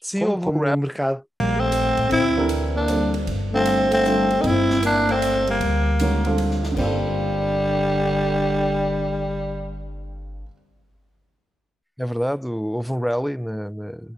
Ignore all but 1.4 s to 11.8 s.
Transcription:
Already playing: upright bass A#1, trombone G3, tenor saxophone A#3
1.58 trombone A3, tenor saxophone C4
1.72 hi-hat pedal, ride
1.97 upright bass A1, ride
2.10 upright bass D2, trombone C4, tenor saxophone E4, ride
2.37 grand piano E3 D4 G4 A4 A#4
2.49 hi-hat pedal, ride
2.74 trombone A#3, tenor saxophone D4
2.88 grand piano D3 G3 C4 F4 A4, hi-hat pedal, ride
3.14 ride
3.27 upright bass G1, ride
3.52 grand piano D3 G3 C4 F4 A4, trombone A3, tenor saxophone C4
3.65 hi-hat pedal, ride
3.91 trombone A3, tenor saxophone C4, ride
4.05 grand piano D3 G3 C4 F4 A4, hi-hat pedal
4.30 ride
4.39 trombone A#3 C4, tenor saxophone D#4
4.44 upright bass G1, tenor saxophone E4, ride
4.70 snare
4.82 trombone A#3, tenor saxophone D4, hi-hat pedal, ride
5.09 trombone A3, tenor saxophone A#3 C4, ride
5.22 hi-hat pedal, ride
5.47 trombone G3, tenor saxophone A#3, ride
5.61 upright bass D2, ride
5.99 grand piano D#3 G#3 C#4 F#4 A#4, hi-hat pedal, ride
6.25 grand piano D3 G3 C4 F4 A4, ride
6.38 ride
6.51 snare
6.63 snare
6.71 grand piano G2 D3
6.76 upright bass G1, trombone D3, tenor saxophone G3, grand piano A#3 C4, kick, crash
6.80 grand piano F4 A4

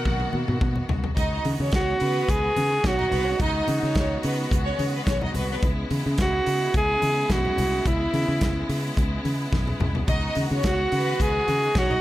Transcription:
Already playing: string section D#3 A#3 B3 F#4, violin section F#4 F#5, alto saxophone A#4
0.05 fingered electric bass B1, kick, high tom, muted conga
0.20 high tom
0.33 fingered electric bass B2, muted conga, high conga
0.48 fingered electric bass B2, mid tom
0.61 fingered electric bass B2, kick, mid tom, high conga
0.76 low conga
0.89 fingered electric bass C2, floor tom, low conga
1.04 floor tom
1.16 fingered electric bass C#2, string section D#3 G#3 B3 F#4, violin section D#4 D#5, kick, closed hi-hat, low conga
1.45 fingered electric bass C#3, open hi-hat, high conga
1.60 fingered electric bass C#3, violin section C#4 C#5, high conga
1.72 fingered electric bass C#2, alto saxophone F#4, kick, snare, closed hi-hat, muted conga
2.00 fingered electric bass C#3, violin section B3 B4, open hi-hat, muted conga
2.29 fingered electric bass C#2, alto saxophone G#4, kick, closed hi-hat
2.56 fingered electric bass C#3, open hi-hat, muted conga, high conga
2.84 fingered electric bass B1, violin section C#4 C#5, alto saxophone F#4, kick, snare, closed hi-hat, muted conga, high conga
2.98 violin section D#4 D#5, low conga
3.11 fingered electric bass C2, violin section B3 B4, open hi-hat, muted conga, low conga
3.26 violin section C#4 C#5
3.38 fingered electric bass C#2, violin section D#4 D#5, alto saxophone D#4, kick, closed hi-hat, low conga
3.68 fingered electric bass C#3, open hi-hat, muted conga, high conga
3.82 fingered electric bass C#3, violin section C#4 C#5, high conga
3.95 fingered electric bass C#2, kick, snare, closed hi-hat, muted conga
4.22 fingered electric bass C#3, violin section B3 B4, open hi-hat, muted conga
4.51 fingered electric bass C#2, kick, closed hi-hat, muted conga
4.65 violin section C#4 C#5
4.79 fingered electric bass C#3, open hi-hat, high conga
4.94 violin section B3 B4
5.06 fingered electric bass B1, violin section C#4 C#5, kick, snare, closed hi-hat, high conga
5.22 violin section D#4 D#5, low conga
5.34 fingered electric bass C2, violin section B3 B4, open hi-hat, muted conga, low conga
5.51 violin section B3 B4
5.62 fingered electric bass C#2, string section C#3 E4, kick, closed hi-hat, low conga
5.91 fingered electric bass C#3, open hi-hat, high conga
6.05 fingered electric bass C#3, high conga
6.18 fingered electric bass C#2, alto saxophone F#4, kick, snare, closed hi-hat, muted conga
6.46 fingered electric bass C#3, open hi-hat
6.74 fingered electric bass C#2, alto saxophone G#4, kick, closed hi-hat, muted conga
7.02 fingered electric bass C#3, open hi-hat, high conga
7.30 fingered electric bass B1, alto saxophone F#4, kick, snare, closed hi-hat, muted conga, high conga
7.45 low conga
7.58 fingered electric bass C2, open hi-hat, low conga
7.86 fingered electric bass C#2, alto saxophone E4, kick, closed hi-hat, low conga
8.14 fingered electric bass C#3, open hi-hat, muted conga, high conga
8.28 fingered electric bass C#3, high conga
8.41 fingered electric bass C#2, kick, snare, closed hi-hat
8.69 fingered electric bass C#3, open hi-hat, muted conga
8.97 fingered electric bass C#2, kick, closed hi-hat
9.25 fingered electric bass C#3, open hi-hat, muted conga, high conga
9.53 fingered electric bass B1, kick, snare, muted conga, high conga
9.67 low conga
9.80 fingered electric bass C2, mid tom, low conga
9.95 floor tom
10.08 fingered electric bass C#2, string section D#3 F#4, violin section D#4 D#5, kick, closed hi-hat, muted conga, low conga
10.35 fingered electric bass C#3, open hi-hat, muted conga, high conga
10.51 fingered electric bass C#3, violin section C#4 C#5, high conga
10.63 fingered electric bass C#2, alto saxophone F#4, kick, snare, closed hi-hat
10.92 fingered electric bass C#3, violin section B3 B4, open hi-hat, muted conga
11.20 fingered electric bass C#2, alto saxophone G#4, kick, closed hi-hat, muted conga
11.48 fingered electric bass C#3, open hi-hat, muted conga, high conga
11.75 fingered electric bass B1, violin section C#4 C#5, alto saxophone F#4, kick, snare, closed hi-hat, high conga
11.90 violin section D#4 D#5, low conga

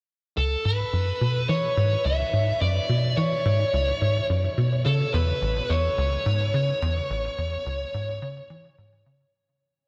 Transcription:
0.37 analog synth bass C#2, lead electric guitar A4
0.65 analog synth bass G#2, lead electric guitar B4
0.93 analog synth bass F#2
1.21 analog synth bass B2
1.49 analog synth bass E3, lead electric guitar C#5
1.77 analog synth bass G#2
2.05 analog synth bass C#2, lead electric guitar E5
2.33 analog synth bass G#2
2.61 analog synth bass F#2, lead electric guitar D5
2.89 analog synth bass B2
3.17 analog synth bass E3, lead electric guitar C#5
3.45 analog synth bass G#2
3.73 analog synth bass C#2
4.01 analog synth bass G#2
4.30 analog synth bass F#2
4.58 analog synth bass B2
4.86 analog synth bass C#3, lead electric guitar A4
5.14 analog synth bass E2, lead electric guitar B4
5.42 analog synth bass A1
5.70 analog synth bass E2, lead electric guitar C#5
5.98 analog synth bass C#2
6.26 analog synth bass G#2
6.54 analog synth bass C#3
6.82 analog synth bass E2
7.10 analog synth bass A1
7.38 analog synth bass E2
7.66 analog synth bass C#2
7.94 analog synth bass G#2
8.22 analog synth bass C#3
8.50 analog synth bass E3
8.78 analog synth bass G#2
9.06 analog synth bass C#3

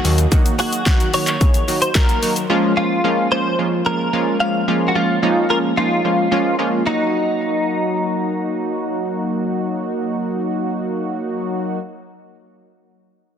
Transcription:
Already playing: clean electric guitar F#4
0.04 analog synth bass D#2, analog polysynth D#3 F#3 A#3 D#4 F#4, open hi-hat, shaker
0.18 closed hi-hat, shaker
0.32 analog polysynth D#3 F#3 A#3 D#4 F#4, kick, closed hi-hat, shaker
0.46 closed hi-hat, shaker
0.59 analog polysynth D#3 F#3 A#3 D#4 G#4, clean electric guitar F#4, open hi-hat, shaker
0.73 closed hi-hat, shaker
0.86 analog polysynth D#3 F#3 A#3 D#4 F#4, kick, snare, clap, closed hi-hat, shaker
1.00 closed hi-hat, shaker
1.13 analog polysynth D#3 F#3 A#3 D#4 F#4, clean electric guitar C#5, open hi-hat, shaker
1.27 clap, closed hi-hat, shaker
1.40 analog polysynth D#3 F#3 A#3 D#4 G#4, kick, closed hi-hat, shaker
1.54 closed hi-hat, shaker
1.68 analog polysynth D#3 F#3 A#3 D#4 F#4, open hi-hat, shaker
1.82 clean electric guitar C5, closed hi-hat, shaker
1.95 analog polysynth D#3 F#3 A#3 D#4 F#4, clean electric guitar A#4, kick, snare, clap, closed hi-hat, shaker
2.09 closed hi-hat, shaker
2.22 analog polysynth D#3 F#3 A#3 D#4 F#4, open hi-hat, shaker
2.36 closed hi-hat, shaker
2.50 analog polysynth F3 G#3 A#3 C#4 F4
2.77 analog polysynth F3 G#3 A#3 C#4 F4, clean electric guitar F4
3.04 analog polysynth F3 G#3 A#3 C#4 F4
3.31 analog polysynth F3 G#3 A#3 C#4 F4, clean electric guitar C5
3.59 analog polysynth F3 G#3 A#3 C#4 F4
3.86 analog polysynth F3 G#3 A#3 C#4 F4, clean electric guitar A#4
4.13 analog polysynth F3 G#3 A#3 C#4 F4
4.40 analog polysynth F3 G#3 A#3 C#4 F4, clean electric guitar F5
4.68 analog polysynth F3 G#3 A#3 C#4 F4
4.88 clean electric guitar F#4
4.95 analog polysynth F3 G#3 A#3 C#4 F4, clean electric guitar F4
5.22 analog polysynth F3 G#3 A#3 C#4 D#4
5.50 analog polysynth F3 G#3 A#3 C#4 F4, clean electric guitar A#4
5.77 analog polysynth F3 G#3 A#3 C#4 D#4, clean electric guitar F4
6.04 analog polysynth F3 G#3 A#3 C#4 F4
6.31 analog polysynth F3 G#3 A#3 C#4 F4
6.59 analog polysynth F3 G#3 A#3 C#4 F4
6.86 analog polysynth F#3 A#3 D#4 F#4, clean electric guitar D#4

